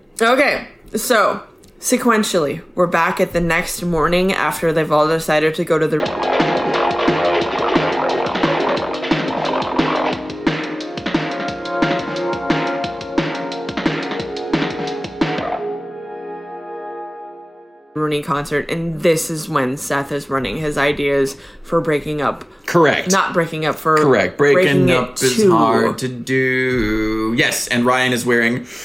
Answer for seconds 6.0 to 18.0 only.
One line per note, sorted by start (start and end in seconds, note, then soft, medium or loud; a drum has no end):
6.00 7.39 C4 medium
6.00 7.39 F4 medium
6.00 11.21 F4 medium
6.00 10.09 G#4 medium
6.00 11.21 A#4 medium
6.00 11.21 D#5 medium
6.00 7.39 F5 medium
6.00 7.99 G#5 medium
6.05 6.22 F1 medium
6.05 kick loud
6.05 closed hi-hat medium
6.23 7.06 F1 loud
6.23 closed hi-hat medium
6.32 snare medium
6.40 snare loud
6.40 closed hi-hat medium
6.48 snare medium
6.57 kick medium
6.57 closed hi-hat medium
6.65 snare soft
6.74 snare loud
6.74 closed hi-hat medium
6.91 kick loud
6.91 closed hi-hat medium
6.99 snare loud
6.99 closed hi-hat medium
7.08 7.40 F2 medium
7.08 snare loud
7.08 closed hi-hat medium
7.16 closed hi-hat medium
7.25 closed hi-hat medium
7.33 snare medium
7.41 7.57 F1 loud
7.41 10.10 C4 medium
7.41 10.13 C4 medium
7.41 10.10 D#4 medium
7.41 10.10 D#5 medium
7.41 kick loud
7.41 closed hi-hat medium
7.50 snare medium
7.59 7.74 G#1 loud
7.59 kick medium
7.59 closed hi-hat medium
7.67 snare medium
7.75 7.91 F2 loud
7.75 snare loud
7.75 closed hi-hat medium
7.92 8.51 F1 loud
7.92 closed hi-hat medium
8.09 closed hi-hat loud
8.09 closed hi-hat medium
8.17 closed hi-hat soft
8.26 kick loud
8.26 closed hi-hat medium
8.26 open hi-hat medium
8.35 snare soft
8.35 snare medium
8.43 snare loud
8.43 closed hi-hat medium
8.51 8.76 E1 loud
8.51 snare medium
8.60 closed hi-hat medium
8.69 snare soft
8.76 8.93 F1 medium
8.76 kick loud
8.76 closed hi-hat medium
8.94 closed hi-hat medium
9.03 snare medium
9.11 snare loud
9.11 closed hi-hat medium
9.20 snare medium
9.28 9.78 F1 loud
9.28 kick medium
9.28 closed hi-hat medium
9.37 snare soft
9.45 closed hi-hat medium
9.53 closed hi-hat soft
9.62 kick loud
9.62 closed hi-hat medium
9.79 10.11 F1 loud
9.79 snare loud
9.79 closed hi-hat medium
9.88 snare soft
9.95 closed hi-hat medium
10.05 snare medium
10.13 15.34 F3 medium
10.13 12.83 F3 medium
10.13 15.34 C#4 medium
10.13 12.81 F4 medium
10.13 15.34 A#4 medium
10.13 12.81 F5 medium
10.13 kick loud
10.13 closed hi-hat medium
10.26 13.25 D#4 medium
10.26 13.65 C#5 medium
10.26 kick medium
10.26 closed hi-hat medium
10.36 13.43 G#4 medium
10.47 snare loud
10.47 closed hi-hat medium
10.64 closed hi-hat medium
10.81 closed hi-hat medium
10.97 kick loud
10.97 closed hi-hat medium
11.06 snare medium
11.14 snare loud
11.14 closed hi-hat medium
11.31 closed hi-hat medium
11.40 snare soft
11.48 kick loud
11.48 closed hi-hat medium
11.65 closed hi-hat medium
11.82 snare loud
11.82 closed hi-hat medium
11.91 snare medium
11.99 kick medium
11.99 closed hi-hat medium
12.08 snare soft
12.16 closed hi-hat medium
12.33 kick loud
12.33 closed hi-hat medium
12.50 snare loud
12.50 closed hi-hat medium
12.67 closed hi-hat medium
12.84 15.38 F3 medium
12.84 15.36 G#4 medium
12.84 15.36 F#5 medium
12.84 kick loud
12.84 closed hi-hat medium
12.89 15.38 D#5 medium
13.00 15.38 A#4 medium
13.00 kick medium
13.00 closed hi-hat medium
13.12 15.38 G#5 medium
13.18 snare loud
13.18 closed hi-hat medium
13.35 closed hi-hat medium
13.52 closed hi-hat medium
13.69 kick loud
13.69 closed hi-hat medium
13.77 snare medium
13.86 snare loud
13.86 closed hi-hat medium
14.03 closed hi-hat medium
14.11 snare soft
14.20 kick loud
14.20 closed hi-hat medium
14.37 closed hi-hat medium
14.53 snare loud
14.53 closed hi-hat loud
14.62 snare medium
14.70 kick medium
14.70 closed hi-hat medium
14.79 snare soft
14.87 closed hi-hat loud
15.04 kick loud
15.04 closed hi-hat medium
15.21 snare loud
15.21 closed hi-hat medium
15.38 15.54 F1 loud
15.38 16.70 F4 medium
15.38 kick loud
15.43 16.70 A#4 medium
15.65 16.87 D#5 medium
15.70 16.87 G#5 medium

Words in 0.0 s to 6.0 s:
Yep. Okay, so sequentially, we're back at the next morning after they've all decided to go to the